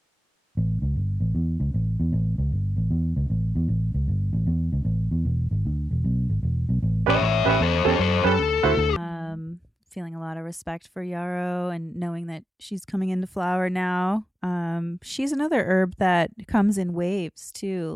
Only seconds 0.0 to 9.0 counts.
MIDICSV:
0, 0, Header, 1, 4, 480
1, 0, Start_track
1, 0, Tempo, 390371
1, 703, Time_signature, 4, 2, 24, 8
1, 11021, End_track
2, 0, Start_track
2, 0, Title_t, "Overdriven electric guitar"
2, 0, Program_c, 0, 29
2, 8727, Note_on_c, 0, 73, 70
2, 8731, Note_on_c, 0, 76, 72
2, 8875, Note_off_c, 0, 76, 0
2, 8881, Note_off_c, 0, 73, 0
2, 8907, Note_on_c, 0, 73, 62
2, 8912, Note_on_c, 0, 76, 61
2, 9180, Note_off_c, 0, 73, 0
2, 9190, Note_off_c, 0, 76, 0
2, 9209, Note_on_c, 0, 73, 69
2, 9214, Note_on_c, 0, 76, 78
2, 9350, Note_off_c, 0, 73, 0
2, 9359, Note_off_c, 0, 76, 0
2, 9369, Note_on_c, 0, 69, 65
2, 9389, Note_on_c, 0, 72, 75
2, 9649, Note_off_c, 0, 69, 0
2, 9671, Note_off_c, 0, 72, 0
2, 9694, Note_on_c, 0, 69, 57
2, 9704, Note_on_c, 0, 72, 64
2, 9828, Note_off_c, 0, 69, 0
2, 9832, Note_off_c, 0, 72, 0
2, 9841, Note_on_c, 0, 69, 55
2, 9852, Note_on_c, 0, 72, 62
2, 10125, Note_off_c, 0, 69, 0
2, 10139, Note_off_c, 0, 72, 0
2, 10163, Note_on_c, 0, 69, 85
2, 11021, Note_off_c, 0, 69, 0
2, 11021, End_track
3, 0, Start_track
3, 0, Title_t, "Upright piano"
3, 0, Program_c, 1, 0
3, 8684, Note_on_c, 1, 61, 61
3, 8688, Note_on_c, 1, 67, 57
3, 8689, Note_on_c, 1, 71, 69
3, 8775, Note_off_c, 1, 61, 0
3, 8777, Note_off_c, 1, 67, 0
3, 8778, Note_off_c, 1, 71, 0
3, 9158, Note_on_c, 1, 61, 65
3, 9163, Note_on_c, 1, 67, 62
3, 9170, Note_on_c, 1, 71, 74
3, 9252, Note_off_c, 1, 61, 0
3, 9255, Note_off_c, 1, 67, 0
3, 9258, Note_off_c, 1, 71, 0
3, 9651, Note_on_c, 1, 61, 70
3, 9651, Note_on_c, 1, 67, 63
3, 9651, Note_on_c, 1, 69, 72
3, 9738, Note_off_c, 1, 61, 0
3, 9738, Note_off_c, 1, 67, 0
3, 9738, Note_off_c, 1, 69, 0
3, 10126, Note_on_c, 1, 61, 70
3, 10126, Note_on_c, 1, 67, 62
3, 10131, Note_on_c, 1, 71, 73
3, 10215, Note_off_c, 1, 61, 0
3, 10215, Note_off_c, 1, 67, 0
3, 10218, Note_off_c, 1, 71, 0
3, 10609, Note_on_c, 1, 64, 68
3, 10614, Note_on_c, 1, 66, 63
3, 10617, Note_on_c, 1, 72, 69
3, 10696, Note_off_c, 1, 64, 0
3, 10699, Note_off_c, 1, 66, 0
3, 10700, Note_off_c, 1, 72, 0
3, 11021, End_track
4, 0, Start_track
4, 0, Title_t, "Fingered electric bass"
4, 0, Program_c, 2, 33
4, 704, Note_on_c, 2, 33, 82
4, 967, Note_off_c, 2, 33, 0
4, 1009, Note_on_c, 2, 37, 74
4, 1153, Note_off_c, 2, 37, 0
4, 1177, Note_on_c, 2, 31, 70
4, 1443, Note_off_c, 2, 31, 0
4, 1481, Note_on_c, 2, 33, 73
4, 1628, Note_off_c, 2, 33, 0
4, 1656, Note_on_c, 2, 40, 73
4, 1923, Note_off_c, 2, 40, 0
4, 1965, Note_on_c, 2, 37, 76
4, 2111, Note_off_c, 2, 37, 0
4, 2142, Note_on_c, 2, 33, 73
4, 2406, Note_off_c, 2, 33, 0
4, 2454, Note_on_c, 2, 40, 72
4, 2596, Note_off_c, 2, 40, 0
4, 2613, Note_on_c, 2, 33, 86
4, 2881, Note_off_c, 2, 33, 0
4, 2929, Note_on_c, 2, 37, 77
4, 3073, Note_off_c, 2, 37, 0
4, 3096, Note_on_c, 2, 31, 76
4, 3363, Note_off_c, 2, 31, 0
4, 3399, Note_on_c, 2, 33, 73
4, 3548, Note_off_c, 2, 33, 0
4, 3572, Note_on_c, 2, 40, 73
4, 3840, Note_off_c, 2, 40, 0
4, 3891, Note_on_c, 2, 37, 79
4, 4034, Note_off_c, 2, 37, 0
4, 4057, Note_on_c, 2, 33, 72
4, 4323, Note_off_c, 2, 33, 0
4, 4371, Note_on_c, 2, 40, 75
4, 4515, Note_off_c, 2, 40, 0
4, 4531, Note_on_c, 2, 33, 86
4, 4800, Note_off_c, 2, 33, 0
4, 4849, Note_on_c, 2, 37, 76
4, 4994, Note_off_c, 2, 37, 0
4, 5015, Note_on_c, 2, 31, 79
4, 5283, Note_off_c, 2, 31, 0
4, 5323, Note_on_c, 2, 33, 77
4, 5470, Note_off_c, 2, 33, 0
4, 5492, Note_on_c, 2, 40, 77
4, 5761, Note_off_c, 2, 40, 0
4, 5809, Note_on_c, 2, 37, 78
4, 5954, Note_off_c, 2, 37, 0
4, 5961, Note_on_c, 2, 33, 74
4, 6235, Note_off_c, 2, 33, 0
4, 6288, Note_on_c, 2, 40, 76
4, 6434, Note_off_c, 2, 40, 0
4, 6455, Note_on_c, 2, 28, 84
4, 6724, Note_off_c, 2, 28, 0
4, 6776, Note_on_c, 2, 32, 74
4, 6918, Note_off_c, 2, 32, 0
4, 6954, Note_on_c, 2, 38, 76
4, 7214, Note_off_c, 2, 38, 0
4, 7265, Note_on_c, 2, 28, 69
4, 7404, Note_off_c, 2, 28, 0
4, 7431, Note_on_c, 2, 35, 76
4, 7693, Note_off_c, 2, 35, 0
4, 7741, Note_on_c, 2, 32, 69
4, 7882, Note_off_c, 2, 32, 0
4, 7904, Note_on_c, 2, 28, 74
4, 8168, Note_off_c, 2, 28, 0
4, 8224, Note_on_c, 2, 35, 75
4, 8363, Note_off_c, 2, 35, 0
4, 8392, Note_on_c, 2, 33, 84
4, 8638, Note_off_c, 2, 33, 0
4, 8702, Note_on_c, 2, 33, 79
4, 8833, Note_off_c, 2, 33, 0
4, 8868, Note_on_c, 2, 33, 80
4, 9116, Note_off_c, 2, 33, 0
4, 9174, Note_on_c, 2, 33, 74
4, 9309, Note_off_c, 2, 33, 0
4, 9342, Note_on_c, 2, 40, 85
4, 9592, Note_off_c, 2, 40, 0
4, 9655, Note_on_c, 2, 40, 74
4, 9789, Note_off_c, 2, 40, 0
4, 9826, Note_on_c, 2, 42, 78
4, 10074, Note_off_c, 2, 42, 0
4, 10137, Note_on_c, 2, 42, 76
4, 10309, Note_off_c, 2, 42, 0
4, 10309, Note_on_c, 2, 38, 92
4, 10555, Note_off_c, 2, 38, 0
4, 10620, Note_on_c, 2, 38, 86
4, 10752, Note_off_c, 2, 38, 0
4, 10785, Note_on_c, 2, 38, 86
4, 11021, Note_off_c, 2, 38, 0
4, 11021, End_track
0, 0, End_of_file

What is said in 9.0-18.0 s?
Um, feeling a lot of respect for yarrow and knowing that she's coming into flower now. Um, she's another herb that comes in waves too.